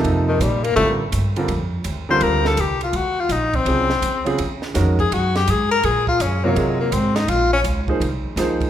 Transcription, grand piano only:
X:1
M:4/4
L:1/8
Q:"Swing" 1/4=166
K:Fmix
V:1 name="Grand piano"
[C,F,B,EA]2 z2 [D,G,CFB] z2 [D,G,CFB] | z3 [D,G,CFB]3 z2 | [K:Ebdor] z4 [D,G,CFA] z2 [D,G,CFA] | z2 [E,A,DGB] z4 z |
z3 [C,G,FBd]3 z2 | z3 [F,B,EAc] z2 [F,B,EAc]2 |]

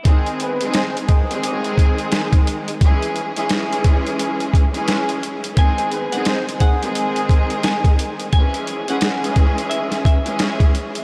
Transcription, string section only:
X:1
M:4/4
L:1/16
Q:"Swing 16ths" 1/4=87
K:C#m
V:1 name="String section"
[D,G,^B,G]3 [D,G,B,G]3 z [D,G,B,G]8 z | [E,G,CG]3 [E,G,CG] [E,G,CG]6 z [E,G,CG]4 z | [D,G,^B,G]3 [D,G,B,G]3 z [D,G,B,G]8 z | [E,G,CG]3 [E,G,CG] [E,G,CG]6 z [E,G,CG]4 z |]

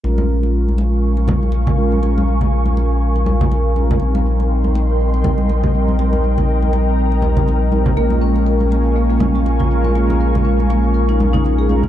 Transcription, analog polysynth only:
X:1
M:4/4
L:1/8
Q:"Swing 16ths" 1/4=121
K:Bbdor
V:1 name="Analog polysynth"
[A,DFB]6- [A,DFB] [A,DFB] | [A,DFB]6- [A,DFB] [A,DFB] | [G,CEB]6- [G,CEB] [G,CEB] | [G,CEB]6- [G,CEB] [G,CEB] |
[A,DFB]6- [A,DFB] [A,DFB] | [A,DFB]6- [A,DFB] [A,DFB] |]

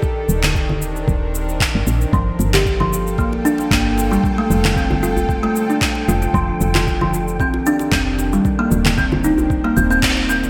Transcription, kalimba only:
X:1
M:4/4
L:1/16
Q:"Swing 16ths" 1/4=114
K:Cdor
V:1 name="Kalimba"
z16 | F, z2 G2 F,3 B, z D2 B, z2 G, | z A,3 C z F z2 A,2 D3 F z | F, z2 F2 F,3 C z D2 C z2 G, |
z B,3 C z E z2 B, C C z2 C z |]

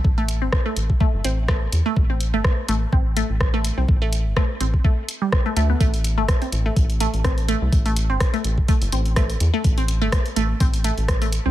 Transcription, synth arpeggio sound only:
X:1
M:4/4
L:1/16
Q:"Swing 16ths" 1/4=125
K:Am
V:1 name="Synth arpeggio sound"
z A, z C z A, z2 A, z C z A, z2 A, | z C z A, z2 A, z C z A, z2 A, z C | z A, z2 A, z C z A, z2 G, z A, A, B, | A, z2 A, z C z A, z2 A, z C z A, z |
z A, z C z A, z2 A, z C z A, z2 A, | z C z A, z2 A, z C z A, z2 A, z C |]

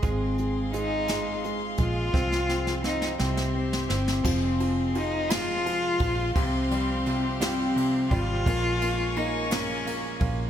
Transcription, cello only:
X:1
M:6/8
L:1/8
Q:3/8=57
K:Fm
V:1 name="Cello"
C2 E2 z F- | F2 E C2 C- | C2 E F3 | C3 C2 F- |
F2 E D2 z |]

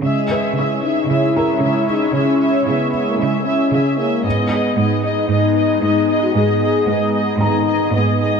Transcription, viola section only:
X:1
M:4/4
L:1/8
Q:1/4=114
K:C#dor
V:1 name="Viola section"
[Ge] [Ge] [Ge] [Ge] [Ge] [Ge] [Ge] [Ge] | [Ge] [Ge] [Ge] [Ge] [Ge] [Ge] [Ge] [Ge] | [Gd] [Gd] [Gd] [Gd] [Gd] [Gd] [Gd] [Gd] | [Gd] [Gd] [Gd] [Gd] [Gd] [Gd] [Gd] [Gd] |]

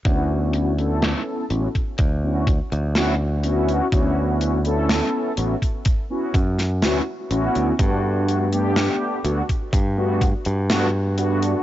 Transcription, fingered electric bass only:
X:1
M:4/4
L:1/16
Q:1/4=62
K:D
V:1 name="Fingered electric bass" clef=bass
D,,4 z2 A,,, z D,,2 z D,,4 z | D,,4 z2 A,,, z3 F,,2 D,, z A,,, D,, | G,,4 z2 D,, z G,,2 z G,,4 z |]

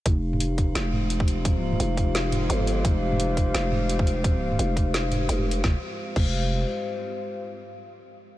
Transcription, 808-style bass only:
X:1
M:4/4
L:1/8
Q:"Swing 16ths" 1/4=172
K:Fm
V:1 name="808-style bass" clef=bass
F,,,4 F,,,4- | F,,,2 F,,,4 G,,,2 | F,,,4 F,,,4- | F,,,2 F,,,4 F,,,2 |
F,,, z2 F,,,3 z2 | z8 |]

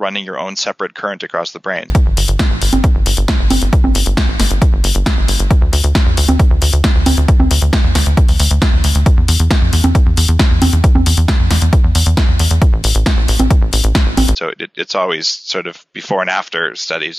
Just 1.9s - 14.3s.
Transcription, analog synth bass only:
X:1
M:4/4
L:1/16
Q:1/4=135
K:Dm
V:1 name="Analog synth bass" clef=bass
z G,,, G,,, G,,, z A,,, G,,, G,,, z G,,, G,,, G,,, z G,,, G,,, G,,, | z G,,, G,,, G,,, z A,,, G,,, G,,, z G,,, G,,, G,,, z G,,, G,,, G,,, | z D,, D,, D,, z E,, D,, D,, z D,, D,, D,, z D,, D,, D,, | z D,, D,, D,, z E,, D,, D,, z D,, D,, D,, z D,, D,, D,, |
z E,, E,, E,, z F,, E,, E,, z E,, E,, E,, z E,, E,, E,, | z E,, E,, E,, z F,, E,, E,, z E,, E,, E,, z E,, E,, E,, | z A,,, A,,, A,,, z B,,, A,,, A,,, z A,,, A,,, A,,, z A,,, A,,, A,,, |]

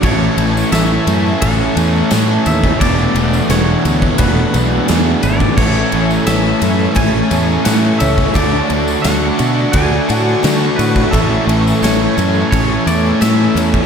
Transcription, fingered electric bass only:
X:1
M:4/4
L:1/8
Q:1/4=87
K:A
V:1 name="Fingered electric bass" clef=bass
A,,, A,,, A,,, F,, A,,, E,, A,, _E,, | E,,, E,,, E,,, D,, E,,, B,,, E,, G,,, | A,,, A,,, A,,, F,, A,,, E,, A,, C,, | D,, D,, D,, B,, D,, A,, D, A,, |
A,,, A,,, A,,, F,, A,,, E,, A,, E,, |]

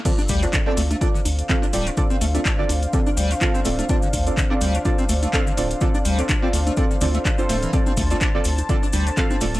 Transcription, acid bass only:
X:1
M:4/4
L:1/16
Q:"Swing 16ths" 1/4=125
K:Dm
V:1 name="Acid bass"
D, D G, F, D, C A, A, D D, z2 D, D G, F, | D, C A, A, D D, z2 D, D G, F, D, C A, A, | D D, z2 D, D G, F, D, C A, A, D D, z2 | D, D G, F, D, C A, A, D D, D, A, D z A, E, |
D, C A, A, D D, z2 D, D G, F, D, C A, A, |]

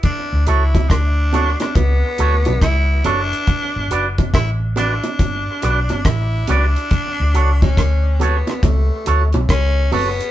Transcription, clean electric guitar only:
X:1
M:4/4
L:1/8
Q:"Swing 16ths" 1/4=70
K:D
V:1 name="Clean electric guitar"
z [FAc] z [FAc] z [FAc] z [FAc] | z [FBd] z [FBd] z [FBd] z [FBd] | z [FAc] z [FAc] z [FAc] z [FAc] |]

